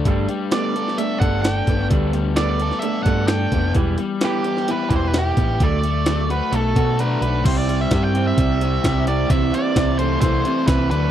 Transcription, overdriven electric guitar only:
X:1
M:4/4
L:1/8
Q:1/4=130
K:G
V:1 name="Overdriven electric guitar"
G, G, B, A D A D B, | G, G, B, A D A D B, | G, G, B, G E G E B, | A, A, A, F A, F D A, |
[G,CEG] [CEG] [G,CEG] [CEG] [G,CEG] [CEG] [G,CEG] [CEG] | [E,CE] [CE] [E,CE] [CE] [E,CE] [CE] [E,CE] [F,A,D] |]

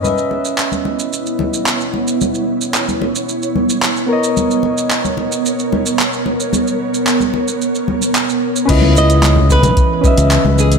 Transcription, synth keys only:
X:1
M:4/4
L:1/8
Q:1/4=111
K:C#dor
V:1 name="Synth keys"
[CBde]8- | [CBde]6- [CBde] [B,Acd]- | [B,Acd]8- | [B,Acd]6- [B,Acd] z |
[CEBd]4- [CEBd] [CBde]3 |]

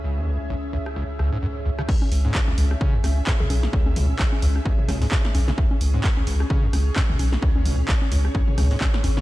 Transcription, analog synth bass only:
X:1
M:4/4
L:1/8
Q:"Swing 16ths" 1/4=130
K:C#m
V:1 name="Analog synth bass" clef=bass
C,,8 | z C,, z C,, z C,, z B,,, | z C,, z C,, z C,, z B,,, | z C,, z C,, z C,, z B,,, |
z C,, z C,, z C,, z G,,, |]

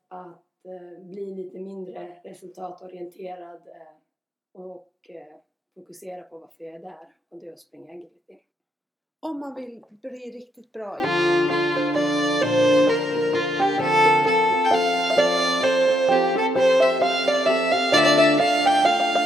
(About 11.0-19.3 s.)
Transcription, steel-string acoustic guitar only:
X:1
M:3/4
L:1/8
Q:"Swing" 1/4=131
K:Dm
V:1 name="Steel-string acoustic guitar"
[D,F,DFA]2 [F,DFA] [DFA] [F,DFA]2 | [B,,D,F,B,DB]2 [F,B,DB] [F,B,DB] [F,B,DB] [F,B,DB] | [D,F,CFA]2 [F,CFA] [CFA] [F,CFA]2 | [F,CFA]2 [F,CFA] [CFA] [F,CFA] [CFA] |
[F,CGA]2 [F,CGA]2 [F,CGA] [CGA] | [D,A,DFA]2 [A,DFA]2 [A,DFA]2 |]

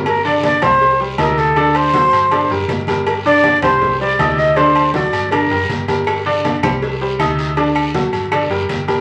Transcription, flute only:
X:1
M:4/4
L:1/8
Q:1/4=160
K:Gm
V:1 name="Flute"
B d d c2 z B A- | A c4 z3 | B d2 c2 d2 e | c2 d2 B3 z |
z8 | z8 |]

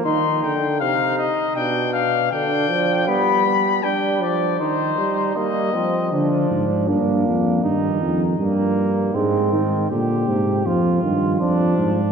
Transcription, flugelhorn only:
X:1
M:4/4
L:1/8
Q:1/4=79
K:Cm
V:1 name="Flugelhorn"
E z E2 D2 D2 | =B, B, D2 E2 _B, C | D2 D2 E2 B,2 | C2 G2 F2 D2 |]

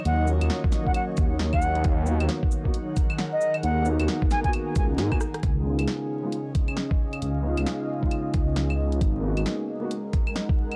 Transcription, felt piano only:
X:1
M:4/4
L:1/16
Q:"Swing 16ths" 1/4=134
K:G#dor
V:1 name="Felt piano"
z2 [A,CEF]4- [A,CEF] [A,CDF]8- [A,CDF] | z2 [A,B,DF]4- [A,B,DF] [A,B,DF] z8 | z2 [A,B,DF]4- [A,B,DF] [A,B,DF]6 [A,B,DF] z2 | z2 [G,B,DE]4- [G,B,DE] [G,B,DE] z8 |
z2 [G,B,DE]4- [G,B,DE] [G,B,DE]8- [G,B,DE] | z2 [A,B,DF]4- [A,B,DF] [A,B,DF] z8 |]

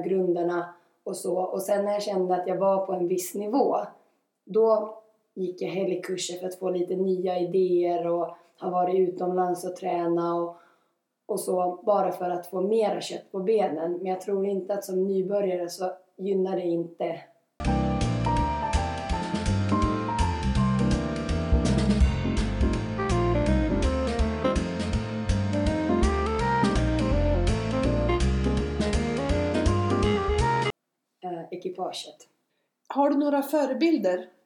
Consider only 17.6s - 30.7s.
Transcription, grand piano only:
X:1
M:4/4
L:1/8
Q:"Swing" 1/4=165
K:Fmix
V:1 name="Grand piano"
g2 z b2 a g2 | a2 z c'2 b a2 | c'2 z6 | z [G,A,CEF] z [G,A,CEF] z4 |
z [G,A,CEF] z3 [G,A,CEF] z2 | z4 z [G,A,CEF] z2 | z [G,B,CDE] z [G,A,CEG] z4 | [_A,B,CDF] z2 [A,B,CD_A] z4 |
z [_A,B,CDF] z [A,B,CDF] z4 |]
V:2 name="Grand piano"
[=E,B,D]3 [E,B,D] z4 | z3 [G,A,E] z4 | z [=E,B,D]4 [E,B,D] z2 | z8 |
z8 | z8 | z8 | z8 |
z8 |]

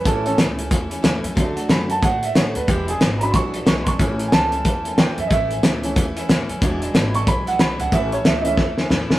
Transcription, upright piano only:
X:1
M:4/4
L:1/8
Q:"Swing" 1/4=183
K:A
V:1 name="Upright piano"
A [CA] z6 | z2 b a f e c B | =G ^G z [_b=b] [=c'^c']2 c' [=c'^c'] | z2 [ga]4 =g e |
[^de]6 z2 | z3 c' b f b f | e c e [^de]2 z3 |]
V:2 name="Upright piano"
[E,A,C]8 | [F,A,D]3 z4 z | z3 [F,G,D]3 z2 | [E,A,C]3 z4 z |
z3 [E,A,C] z4 | [F,G,D]3 z4 z | z3 [E,A,C] z4 |]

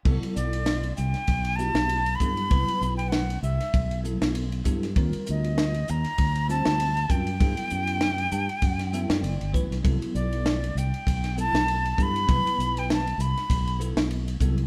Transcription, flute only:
X:1
M:4/4
L:1/16
Q:"Swing 16ths" 1/4=98
K:Clyd
V:1 name="Flute"
z2 d4 g4 a4 b2- | b3 g f2 e4 z6 | z2 _e4 _b4 a4 g2- | g12- g2 z2 |
z2 d4 g4 a4 b2- | b3 g a2 b4 z6 |]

